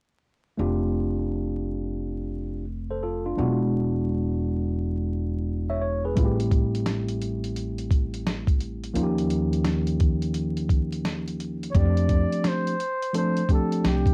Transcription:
0.57 upright bass F1, tine electric piano A3 C4 D4 F4 G4
2.91 tine electric piano A4 C5
3.03 tine electric piano F4 A4
3.26 tine electric piano D4 F4
3.37 upright bass E1, tine electric piano F#3 B3 D4 E4 F#4
3.43 tine electric piano G#3
5.70 tine electric piano C#5 E5
5.82 tine electric piano C#5
6.05 tine electric piano G#4 B4
6.15 upright bass A1, tine electric piano G3 A3 C4 E4 F4, kick, closed hi-hat
6.25 tine electric piano G4
6.40 closed hi-hat
6.51 kick, closed hi-hat
6.75 closed hi-hat
6.86 snare, closed hi-hat
7.08 closed hi-hat
7.22 closed hi-hat
7.44 closed hi-hat
7.56 closed hi-hat
7.78 closed hi-hat
7.91 kick, closed hi-hat
8.14 closed hi-hat
8.27 snare, closed hi-hat
8.47 kick, closed hi-hat
8.61 closed hi-hat
8.84 closed hi-hat
8.94 upright bass D#2, tine electric piano F3 A#3 C#4 D#4 F4, closed hi-hat
9.03 tine electric piano G4
9.18 closed hi-hat
9.30 closed hi-hat
9.53 closed hi-hat
9.64 snare, closed hi-hat
9.87 closed hi-hat
10.00 kick, closed hi-hat
10.22 closed hi-hat
10.34 closed hi-hat
10.57 closed hi-hat
10.69 kick, closed hi-hat
10.92 closed hi-hat
11.05 snare, closed hi-hat
11.28 closed hi-hat
11.40 closed hi-hat
11.63 closed hi-hat
11.70 flugelhorn C#5
11.75 upright bass F2, tine electric piano F3 A3 C4 D4 G4, flugelhorn D5, kick, closed hi-hat
11.97 closed hi-hat
12.09 kick, closed hi-hat
12.32 closed hi-hat
12.44 flugelhorn C5, snare, closed hi-hat
12.67 closed hi-hat
12.80 closed hi-hat
13.02 closed hi-hat
13.13 tine electric piano F3 A3 C4 D4 A4, flugelhorn C5, closed hi-hat
13.37 closed hi-hat
13.49 tine electric piano F3 A3 C4 D4 G4, kick, closed hi-hat
13.53 flugelhorn A4
13.72 closed hi-hat
13.84 upright bass C2, flugelhorn G4, snare, closed hi-hat
14.06 kick, closed hi-hat

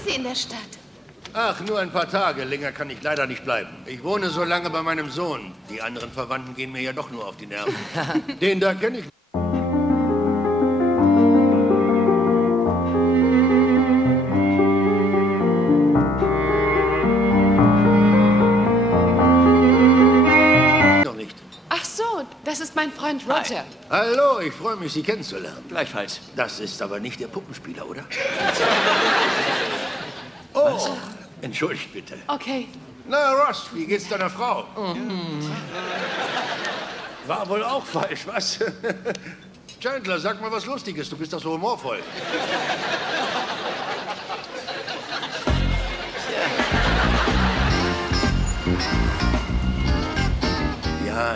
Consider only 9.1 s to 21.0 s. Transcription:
9.34 grand piano F2, cello G#3
9.53 grand piano C4
9.62 cello C4
9.72 grand piano D4
9.90 cello A#3, grand piano C4
10.09 grand piano G#4
10.18 cello G#3
10.27 grand piano C4
10.44 cello C4, grand piano G#4
10.61 grand piano C4
10.80 grand piano F4
10.98 grand piano G2, cello A#3
11.16 grand piano A#3
11.34 grand piano C4
11.52 cello G#3, grand piano A#3
11.70 grand piano G4
11.80 cello G3
11.89 grand piano A#3
12.07 cello F3, grand piano G4
12.27 grand piano A#3
12.47 grand piano F4
12.65 grand piano F2, cello C4
12.94 grand piano G#4
13.21 grand piano A#4
13.49 grand piano G#4
13.77 grand piano C4
14.05 grand piano C3
14.31 grand piano G2, cello G3
14.58 grand piano G4
14.86 grand piano G#4
15.13 grand piano G4
15.39 cello F3, grand piano A#3
15.68 grand piano D3
15.95 grand piano C2
16.21 cello D#3, grand piano G4
16.49 grand piano G#4
16.75 grand piano G4
17.03 cello G3, grand piano A#3
17.31 grand piano G2
17.57 grand piano A#1, cello G#3
17.85 grand piano A#4
18.13 grand piano C5
18.40 grand piano A#4
18.64 cello A#3, grand piano A#3
18.92 grand piano F2
19.18 grand piano F2, cello C4
19.46 grand piano G#4
19.73 grand piano A#4
20.00 grand piano G#4
20.27 grand piano C4, cello D#4
20.54 grand piano C3
20.80 grand piano G2, cello D4

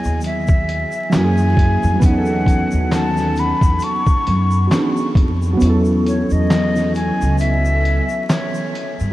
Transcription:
Already playing: synth keys F#3 B3 E4 G#4, flute G#5
0.04 upright bass D#2, shaker
0.21 closed hi-hat, shaker
0.26 flute E5
0.47 kick, shaker
0.69 closed hi-hat
0.92 shaker
1.10 synth keys F#3 A#3 C#4, snare, clap, shaker
1.14 upright bass F#2, synth keys E4 F#4, flute G#5, closed hi-hat
1.24 synth keys G#4
1.38 shaker
1.57 kick, closed hi-hat
1.83 upright bass F2, shaker
1.95 synth keys F#3
2.00 upright bass E2, synth keys B3, kick, closed hi-hat, shaker
2.04 synth keys C#4 D#4, flute F#5
2.12 synth keys G#4
2.18 synth keys A4
2.26 shaker
2.46 kick, closed hi-hat, shaker
2.71 upright bass D#2, shaker
2.92 flute A5, snare, clap, closed hi-hat, shaker
3.17 snare, shaker
3.36 flute B5, closed hi-hat, shaker
3.61 upright bass E2, kick, shaker
3.79 closed hi-hat, shaker
3.84 flute C#6
4.06 kick, shaker
4.27 upright bass F#2, closed hi-hat
4.51 shaker
4.67 synth keys B3 F#4
4.71 synth keys C#4 D4, snare, clap, closed hi-hat, shaker
4.76 synth keys G#4
4.80 synth keys D#4
4.97 shaker
5.15 upright bass F2, kick, closed hi-hat
5.42 shaker
5.53 synth keys F#3 B3
5.61 upright bass E2, synth keys C#4, closed hi-hat, shaker
5.65 synth keys E4 A4
5.85 shaker
6.06 flute C#5, closed hi-hat, shaker
6.30 upright bass E2, flute D#5, shaker
6.51 snare, clap, closed hi-hat, shaker
6.76 snare, shaker
6.95 flute G#5, closed hi-hat, shaker
7.21 upright bass C#2, shaker
7.38 flute E5, closed hi-hat, shaker
7.65 shaker
7.85 closed hi-hat
8.09 shaker
8.29 flute C#5, snare, clap, closed hi-hat, shaker
8.54 shaker
8.75 closed hi-hat
9.00 upright bass G2, shaker

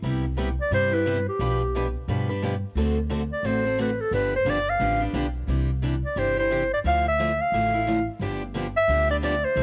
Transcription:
0.02 upright bass C2, steel-string acoustic guitar C3 G3 B3 E4 G4
0.37 steel-string acoustic guitar C3 G3 B3 E4 G4
0.61 clarinet D5
0.71 upright bass G2, steel-string acoustic guitar C3 G3 B3 E4 G4, clarinet C5
0.91 steel-string acoustic guitar B3 E4 G4, clarinet B4
1.06 steel-string acoustic guitar C3 G3 B3 E4 G4
1.28 clarinet G4
1.39 upright bass B1, steel-string acoustic guitar B2 F3 B3 D4 G4 B4
1.75 steel-string acoustic guitar B2 F3 B3 D4 G4 B4
2.08 upright bass G2, steel-string acoustic guitar B2 F3 B3 D4 G4 B4
2.29 steel-string acoustic guitar B3 D4 G4 B4
2.42 steel-string acoustic guitar B2 F3 B3 D4 G4 B4
2.75 upright bass D2, steel-string acoustic guitar D3 A3 C4 F#4 A4
3.09 steel-string acoustic guitar D3 A3 C4 F#4 A4
3.32 clarinet D5
3.43 upright bass A1, steel-string acoustic guitar D3 A3 C4 F#4 A4, clarinet C5
3.65 steel-string acoustic guitar C4 F#4 A4
3.78 steel-string acoustic guitar D3 A3 C4 F#4 A4, clarinet B4
4.00 clarinet A4
4.11 upright bass G1, steel-string acoustic guitar D3 F3 B3 D4 G4, clarinet B4
4.36 clarinet C5
4.45 upright bass G1, steel-string acoustic guitar D3 F3 B3 D4 G4
4.49 clarinet D5
4.69 clarinet F5
4.80 upright bass A1, steel-string acoustic guitar D3 F3 B3 D4 G4
5.00 steel-string acoustic guitar B3 D4 G4
5.13 upright bass B1, steel-string acoustic guitar D3 F3 B3 D4 G4
5.47 upright bass C2, steel-string acoustic guitar C3 E3 D4 G4
5.82 steel-string acoustic guitar C3 E3 D4 G4
6.05 clarinet D5
6.16 upright bass G1, steel-string acoustic guitar C3 E3 D4 G4, clarinet C5
6.37 steel-string acoustic guitar E3 D4 G4, clarinet C5
6.51 steel-string acoustic guitar C3 E3 D4 G4
6.74 clarinet D5
6.84 upright bass D2, steel-string acoustic guitar D3 F3 A3 E4, clarinet F5
7.08 clarinet E5
7.19 steel-string acoustic guitar D3 F3 A3 E4
7.41 clarinet F5
7.52 upright bass A1, steel-string acoustic guitar D3 F3 A3 E4
7.74 steel-string acoustic guitar F3 A3 E4
7.87 steel-string acoustic guitar D3 F3 A3 E4
8.20 upright bass G1, steel-string acoustic guitar D3 F3 B3 D4 G4
8.54 steel-string acoustic guitar D3 F3 B3 D4 G4
8.77 clarinet E5
8.88 upright bass D2, steel-string acoustic guitar D3 F3 B3 D4 G4
9.09 steel-string acoustic guitar B3 D4 G4, clarinet D5
9.22 steel-string acoustic guitar D3 F3 B3 D4 G4, clarinet D5
9.44 clarinet C5
9.56 upright bass C2, steel-string acoustic guitar C3 E3 G3 C4 E4 A4

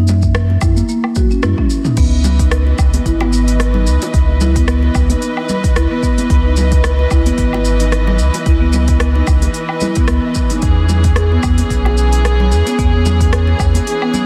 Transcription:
Already playing: sub bass F#2, singing bowl E3 E5
0.08 high bongo, low conga, shaker
0.22 kick, shaker
0.35 cross-stick, shaker
0.50 high bongo, high conga
0.61 sub bass F#2, marimba E4, kick, low woodblock, shaker
0.76 marimba A#3, high conga, shaker
0.89 marimba A#3, shaker
1.04 cross-stick, low woodblock
1.16 marimba F#4, kick, high conga, low conga, shaker
1.31 marimba C#4, shaker
1.43 sub bass F#2, marimba E4, cross-stick, high tom, shaker
1.58 marimba C#4, kick, high tom
1.70 shaker
1.85 marimba D#4, mid tom, high conga, shaker
1.97 sub bass C#2, string section E3 B4 D#5, marimba B3, kick, open hi-hat, crash, shaker
2.24 high bongo, low conga, shaker
2.39 marimba D#4, kick, open hi-hat, shaker
2.51 cross-stick, open hi-hat, shaker
2.67 high bongo
2.79 sub bass C#2, kick, low woodblock, shaker
2.94 open hi-hat, high conga, shaker
3.06 sub bass G#1, marimba E4, kick, open hi-hat, shaker
3.21 marimba B3, high bongo, low woodblock
3.33 marimba B3, shaker
3.48 open hi-hat, shaker
3.60 cross-stick, open hi-hat, shaker
3.74 marimba D#4, low conga
3.87 sub bass C#2, shaker
4.02 open hi-hat, high bongo, shaker
4.14 sub bass C#2, kick, open hi-hat, shaker
4.29 high conga
4.41 marimba E4, high bongo, low conga, shaker
4.56 marimba B3, kick, open hi-hat, shaker
4.68 marimba B3, cross-stick, open hi-hat, shaker
4.82 high bongo, high conga
4.95 sub bass C#2, kick, low woodblock, shaker
5.10 marimba D#4, open hi-hat, high conga, shaker
5.22 open hi-hat, shaker
5.37 low woodblock
5.49 high conga, low conga, shaker
5.64 kick, open hi-hat, shaker
5.76 sub bass C#2, marimba E4, cross-stick, open hi-hat, shaker
5.91 marimba B3
6.03 marimba B3, kick, shaker
6.18 open hi-hat, high conga, shaker
6.30 sub bass C#2, kick, open hi-hat, shaker
6.45 marimba D#4
6.57 high bongo, low conga, shaker
6.72 kick, open hi-hat, shaker
6.84 cross-stick, open hi-hat, shaker
6.99 high bongo
7.11 sub bass C#2, marimba E4, kick, low woodblock, shaker
7.26 marimba B3, open hi-hat, high conga, shaker
7.38 sub bass G#1, marimba B3, kick, open hi-hat, shaker
7.53 high bongo, low woodblock
7.65 shaker
7.80 marimba D#4, open hi-hat, shaker
7.92 cross-stick, open hi-hat, shaker
8.07 low conga
8.19 sub bass C#2, shaker
8.34 open hi-hat, high bongo, shaker
8.46 sub bass C#2, marimba E4, kick, open hi-hat, shaker
8.60 marimba B3, high conga
8.73 marimba B3, high bongo, low conga, shaker
8.88 kick, open hi-hat, shaker
9.00 cross-stick, open hi-hat, shaker
9.15 marimba D#4, high bongo, high conga
9.27 sub bass C#2, kick, low woodblock, shaker
9.42 open hi-hat, high conga, shaker
9.54 open hi-hat, shaker
9.69 low woodblock
9.81 marimba E4, high conga, low conga, shaker
9.96 marimba B3, kick, open hi-hat, shaker
10.08 sub bass C#2, marimba B3, cross-stick, open hi-hat, shaker
10.35 kick, shaker
10.50 marimba D#4, open hi-hat, high conga, shaker
10.62 sub bass E2, string section C#4 G#4, kick, open hi-hat, shaker
10.89 high bongo, low conga, shaker
11.04 kick, open hi-hat, shaker
11.16 marimba G#4, cross-stick, open hi-hat, shaker
11.31 marimba B3, high bongo
11.43 sub bass E2, marimba B3, kick, low woodblock, shaker
11.58 open hi-hat, high conga, shaker
11.70 sub bass B1, kick, open hi-hat, shaker
11.85 marimba G#4, high bongo, low woodblock
11.98 shaker
12.13 open hi-hat, shaker
12.25 cross-stick, open hi-hat, shaker
12.40 low conga
12.52 sub bass E2, marimba G#4, shaker
12.66 marimba B3, open hi-hat, high bongo, shaker
12.79 sub bass E2, marimba B3, kick, open hi-hat, shaker
12.93 high conga
13.05 high bongo, low conga, shaker
13.20 marimba G#4, kick, open hi-hat, shaker
13.33 cross-stick, open hi-hat, shaker
13.47 high bongo, high conga
13.60 sub bass E2, kick, low woodblock, shaker
13.75 open hi-hat, high conga, shaker
13.87 marimba G#4, open hi-hat, shaker
14.02 marimba B3, low woodblock
14.14 marimba B3, high conga, low conga, shaker

